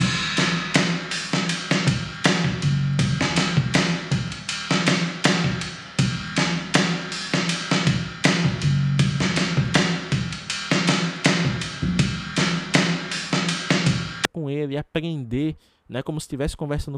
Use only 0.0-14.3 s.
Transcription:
0.00 D#1
0.37 snare, ride
0.74 snare, ride
1.11 open hi-hat
1.33 snare
1.49 ride
1.71 snare
1.87 kick, ride
2.24 snare, ride
2.44 kick
2.62 F#1, ride
2.99 kick, ride
3.20 D#1, snare
3.36 snare, ride
3.57 kick
3.74 snare, ride
4.11 kick, ride
4.32 ride
4.49 ride
4.71 snare
4.87 snare, ride
5.24 snare, ride
5.44 kick
5.61 ride
5.99 D#1, kick, ride
6.36 snare, ride
6.74 snare, ride
7.12 open hi-hat
7.34 snare
7.49 ride
7.71 snare
7.87 kick, ride
8.24 snare, ride
8.45 kick
8.62 F#1, ride
8.99 kick, ride
9.20 D#1, snare
9.36 snare, ride
9.57 kick
9.74 snare, ride
10.12 kick, ride
10.33 ride
10.50 ride
10.71 snare
10.88 snare, ride
11.24 snare, ride
11.45 kick
11.61 F#1, ride
11.82 A#1
11.99 D#1, kick, ride
12.36 snare, ride
12.74 snare, ride
13.11 open hi-hat
13.33 snare
13.49 ride
13.70 snare
13.86 kick, ride

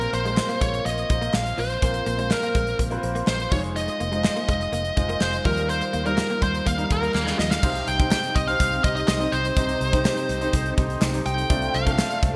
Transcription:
Already playing: A#2 A#3 C4 F4 A#4 C5
0.01 muted clean electric guitar stroke, closed hi-hat
0.13 A#1 A#3 C5, closed hi-hat
0.25 G#3 A#3 C4 F4 C5, closed hi-hat
0.37 muted clean electric guitar stroke, snare, clap
0.49 A#3, closed hi-hat
0.61 A#1 G#3 C#5, kick, closed hi-hat
0.74 closed hi-hat
0.85 A#1 A#3 D#5, closed hi-hat
0.98 closed hi-hat
1.09 A#1 A#3 C4 F4 C5, muted clean electric guitar stroke, kick, closed hi-hat
1.22 A#3, closed hi-hat
1.34 A#1 F5, snare, clap
1.46 closed hi-hat
1.58 A#1 F3 C5, open hi-hat
1.70 closed hi-hat
1.82 A#1 A#2 A#3 C4 F4 C5, kick, closed hi-hat
1.94 muted clean electric guitar stroke, closed hi-hat
2.06 A#1 A#3, closed hi-hat
2.18 G#3 A#3 C4 F4 C5, closed hi-hat
2.31 A#4, muted clean electric guitar stroke, snare, clap
2.42 A#3, closed hi-hat
2.55 A#1 G#3, kick, closed hi-hat
2.67 closed hi-hat
2.79 A#1 A#3, kick, closed hi-hat
2.91 A#3 C4 F4 B4, closed hi-hat
2.98 C5
3.03 A#1, muted clean electric guitar stroke, closed hi-hat
3.15 A#3, closed hi-hat
3.27 A#1 C5, snare, clap
3.40 closed hi-hat
3.51 F1 F3 G#3 D#4 F4 C5 C#5, kick, open hi-hat
3.64 closed hi-hat
3.76 D#5, closed hi-hat
3.88 muted clean electric guitar stroke, closed hi-hat
4.00 F1 A#3, closed hi-hat
4.11 G#3 D#4 F4 C5, closed hi-hat
4.24 muted clean electric guitar stroke, snare, clap
4.36 A#3, closed hi-hat
4.49 F1 G#3 D#5, kick, closed hi-hat
4.61 closed hi-hat
4.72 F1 A#3, closed hi-hat
4.85 closed hi-hat
4.96 F1 G#3 D#4 F4 C5, muted clean electric guitar stroke, kick, closed hi-hat
5.09 A#3, closed hi-hat
5.21 F1 C5, snare, clap
5.33 closed hi-hat
5.45 D#2 D#3 F3 G3 D#4 F4 A#4, kick, open hi-hat
5.57 closed hi-hat
5.69 C5, closed hi-hat
5.81 muted clean electric guitar stroke, closed hi-hat
5.93 D#2 A#3, closed hi-hat
6.05 G3 D#4 F4 A#4, closed hi-hat
6.18 muted clean electric guitar stroke, snare, clap
6.30 A#3, closed hi-hat
6.42 D#2 G3 C5, kick, closed hi-hat
6.55 closed hi-hat
6.66 D#2 A#3 F5, kick, closed hi-hat
6.78 G3 D#4 F4 A#4, closed hi-hat
6.90 D#2 A#4, muted clean electric guitar stroke, kick, closed hi-hat
7.02 A#3, closed hi-hat
7.14 D#2 F5, snare, clap
7.27 snare
7.38 D#2 F3 D#5, snare
7.51 F5, snare
7.62 C2 C3 C4 D#4 G4 C5, kick, crash
7.75 closed hi-hat
7.87 C2 G5, closed hi-hat
7.99 D#4 G4 C5, kick, closed hi-hat
8.11 G5, snare, clap, tambourine
8.23 closed hi-hat
8.36 C2 D#5, kick, closed hi-hat
8.47 D#4 G4 C5 F5, closed hi-hat
8.60 C2, kick, closed hi-hat
8.72 closed hi-hat
8.84 C2 D#4 G4 C5 D#5, kick, closed hi-hat
8.96 D#5, closed hi-hat
9.08 C2 D#5, snare, clap, tambourine
9.19 D#4 G4 C5, closed hi-hat
9.32 C2 C5, closed hi-hat
9.45 closed hi-hat
9.56 C2 C3 D#4 G4 A4 C5, kick, closed hi-hat
9.69 closed hi-hat
9.81 C2, closed hi-hat
9.92 D#4 G4 C5, kick, closed hi-hat
10.05 snare, clap, tambourine
10.17 closed hi-hat
10.29 C2, closed hi-hat
10.41 D#4 G4 C5, closed hi-hat
10.53 C2, kick, closed hi-hat
10.66 closed hi-hat
10.78 C2 D#4 G4 C5, kick, closed hi-hat
10.90 closed hi-hat
11.01 C2, snare, clap, tambourine
11.14 D#4 G4 C5, closed hi-hat
11.26 C2 G5, closed hi-hat
11.38 closed hi-hat
11.50 C2 C3 A3 C4 D4 F4 C5, kick, closed hi-hat
11.62 closed hi-hat
11.74 C2 F5, closed hi-hat
11.86 A3 C4 D4 F4 A4, kick, closed hi-hat
11.99 snare, clap, tambourine
12.11 closed hi-hat
12.23 C2, kick, closed hi-hat

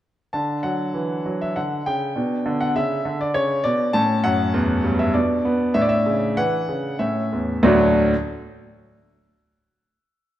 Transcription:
0.33 D3 D4 A5
0.63 F#3 F#5
0.94 E3
1.26 F#3
1.41 E5
1.56 D3 F#5
1.86 C#3 G5
2.16 B2 D4
2.46 D3
2.61 F#5
2.76 C#3 E5
3.05 D3
3.21 D5
3.34 C#3 C#5
3.64 B2 D5
3.93 A2 C#4 A5
4.24 F#2 F#5
4.54 E2
4.84 G2
4.99 E5
5.14 B2 D4 D5
5.45 B3
5.74 A2 D4 E5
5.81 D5
5.89 E5
6.06 C#3
6.37 E3 F#5
6.69 C#3
6.99 A2 C#4 E5
7.33 E2
7.63 D2 A2 F#3 A3 D4 F#4 D5

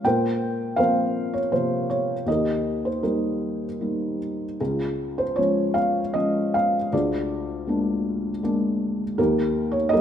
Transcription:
0.04 A#2 A#4 C5 G5
0.76 F3 A#3 C4 A#4 C5 F5
1.33 C#5
1.52 C3 F3 A#3 C5
1.90 C#5
2.26 D#2 G4 D#5
2.31 A#4
2.85 C5
3.03 G3 A#3 D#4 G4 A#4
3.81 G3 A#3 D#4
4.61 C#2 C#4 F4 G#4
5.18 C5
5.36 F3 G#3 C#4 C#5
5.74 F5
6.14 F3 G#3 C#4 D#5
6.54 F5
6.93 D2 F4 G#4 D5
7.67 G#3 A#3 D4
8.43 G#3 A#3 D4
9.18 D#2 D#4 G4 A#4
9.72 C#5
9.89 G4 D#5
9.93 G3 A#3 D#4 A#4

